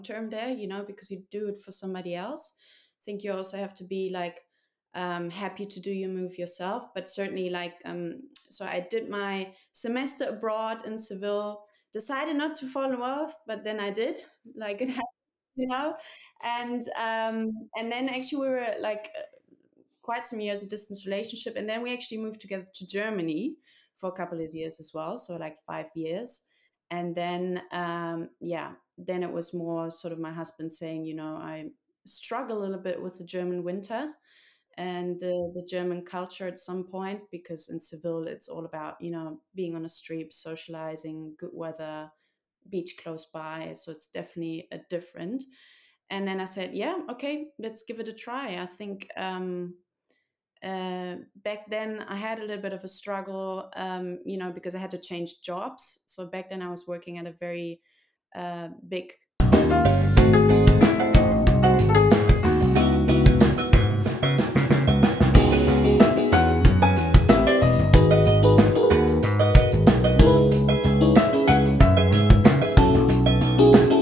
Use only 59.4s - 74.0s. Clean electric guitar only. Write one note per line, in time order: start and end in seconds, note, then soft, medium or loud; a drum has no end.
59.70 muted clean electric guitar stroke soft
59.85 60.04 G4 medium
59.85 60.01 C#5 medium
59.85 60.01 F5 medium
60.02 muted clean electric guitar stroke soft
60.17 60.36 A4 medium
60.17 60.37 C5 medium
60.17 60.37 F#5 medium
60.49 60.65 A4 medium
60.49 60.65 C5 medium
60.49 60.65 F#5 medium
60.67 60.81 A4 soft
60.67 60.80 C5 medium
60.67 60.80 F#5 medium
60.82 muted clean electric guitar stroke soft
61.00 61.13 A4 medium
61.00 61.14 C5 medium
61.00 61.14 F#5 medium
61.14 61.30 A4 medium
61.14 61.30 C5 medium
61.14 61.30 F#5 medium
61.32 muted clean electric guitar stroke soft
61.47 muted clean electric guitar stroke soft
61.64 61.78 A4 medium
61.64 61.78 C5 medium
61.64 61.79 F#5 medium
61.79 muted clean electric guitar stroke soft
61.96 muted clean electric guitar stroke soft
62.11 muted clean electric guitar stroke soft
62.28 muted clean electric guitar stroke soft
62.61 muted clean electric guitar stroke soft
62.76 62.95 F#4 medium
62.76 62.96 B4 medium
62.76 62.96 E5 medium
63.08 63.24 F#4 medium
63.08 63.24 B4 medium
63.08 63.24 E5 medium
63.25 63.40 F#4 medium
63.25 63.39 B4 medium
63.25 63.39 E5 medium
63.41 muted clean electric guitar stroke soft
63.58 63.72 F#4 medium
63.58 63.72 B4 medium
63.58 63.73 E5 medium
63.73 63.89 F#4 medium
63.73 63.89 B4 medium
63.73 63.89 E5 medium
63.90 muted clean electric guitar stroke soft
64.06 muted clean electric guitar stroke soft
64.23 64.37 F#4 medium
64.23 64.37 B4 medium
64.23 64.38 E5 medium
64.38 muted clean electric guitar stroke soft
64.56 muted clean electric guitar stroke soft
64.71 muted clean electric guitar stroke soft
64.88 65.01 F#4 medium
64.88 65.02 B4 medium
64.88 65.02 E5 medium
65.02 65.18 F#4 medium
65.02 65.19 B4 medium
65.02 65.19 E5 medium
65.20 muted clean electric guitar stroke soft
65.35 muted clean electric guitar stroke soft
65.52 65.66 C#4 medium
65.52 65.67 F#4 medium
65.52 65.67 B4 medium
65.68 65.83 C#4 medium
65.68 65.83 F#4 medium
65.68 65.84 B4 medium
65.86 muted clean electric guitar stroke soft
66.17 muted clean electric guitar stroke soft
66.32 66.52 C#4 medium
66.32 66.50 F#4 medium
66.32 66.49 B4 medium
66.50 muted clean electric guitar stroke soft
66.65 muted clean electric guitar stroke soft
66.82 66.96 C#4 medium
66.82 66.96 F#4 medium
66.82 66.97 B4 medium
66.97 67.13 C#4 medium
66.97 67.13 F#4 medium
66.97 67.13 B4 medium
67.15 muted clean electric guitar stroke soft
67.30 muted clean electric guitar stroke soft
67.47 67.60 G4 medium
67.47 67.61 C5 medium
67.47 67.61 E5 medium
67.61 muted clean electric guitar stroke soft
67.79 muted clean electric guitar stroke soft
67.94 muted clean electric guitar stroke soft
68.11 68.24 F#4 medium
68.11 68.25 B4 medium
68.11 68.26 D#5 medium
68.26 68.41 F#4 medium
68.26 68.42 B4 medium
68.26 68.42 D#5 medium
68.43 muted clean electric guitar stroke soft
68.75 muted clean electric guitar stroke soft
68.90 69.10 F#4 medium
68.90 69.08 B4 medium
68.90 69.08 F#5 medium
69.08 muted clean electric guitar stroke soft
69.23 muted clean electric guitar stroke soft
69.40 69.54 F#4 medium
69.40 69.55 B4 medium
69.40 69.55 D#5 medium
69.55 69.71 F#4 medium
69.55 69.71 B4 medium
69.55 69.71 D#5 medium
69.73 muted clean electric guitar stroke soft
69.87 muted clean electric guitar stroke soft
70.04 70.19 F#4 medium
70.04 70.18 B4 medium
70.04 70.20 D#5 medium
70.19 70.35 G#4 medium
70.19 70.35 B4 medium
70.19 70.35 E5 medium
70.37 muted clean electric guitar stroke soft
70.52 muted clean electric guitar stroke soft
70.69 70.83 G#4 medium
70.69 70.84 B4 medium
70.69 70.84 E5 medium
70.84 70.99 G#4 medium
70.84 71.00 B4 medium
70.84 71.00 E5 medium
71.01 muted clean electric guitar stroke soft
71.33 muted clean electric guitar stroke soft
71.48 71.67 G#4 medium
71.48 71.65 B4 medium
71.48 71.64 E5 medium
71.65 muted clean electric guitar stroke soft
71.80 muted clean electric guitar stroke soft
71.97 72.11 G#4 medium
71.97 72.12 B4 medium
71.97 72.12 E5 medium
72.12 72.28 G#4 medium
72.12 72.28 B4 medium
72.12 72.29 E5 medium
72.30 muted clean electric guitar stroke soft
72.44 muted clean electric guitar stroke soft
72.62 72.76 G#4 medium
72.62 72.76 B4 medium
72.62 72.76 E5 medium
72.77 muted clean electric guitar stroke soft
72.95 muted clean electric guitar stroke soft
73.09 muted clean electric guitar stroke soft
73.26 73.40 A4 medium
73.26 73.41 B4 medium
73.26 73.41 E5 medium
73.41 73.57 A4 medium
73.41 73.57 B4 medium
73.41 73.57 E5 medium
73.58 muted clean electric guitar stroke soft
73.91 muted clean electric guitar stroke soft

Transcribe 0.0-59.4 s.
term there, you know, because you do it for somebody else. I think you also have to be like um, happy to do your move yourself. But certainly, like, um, so I did my semester abroad in Seville, decided not to fall in love, but then I did. Like, it happened, you know, and um, and then actually we were like quite some years a distance relationship, and then we actually moved together to Germany for a couple of years as well, so like five years and then um, yeah then it was more sort of my husband saying you know i struggle a little bit with the german winter and uh, the german culture at some point because in seville it's all about you know being on a street socializing good weather beach close by. So it's definitely a different. And then i said yeah okay let's give it a try. I think um, uh, back then I had a little bit of a struggle, um, you know, because I had to change jobs. So back then I was working at a very uh, big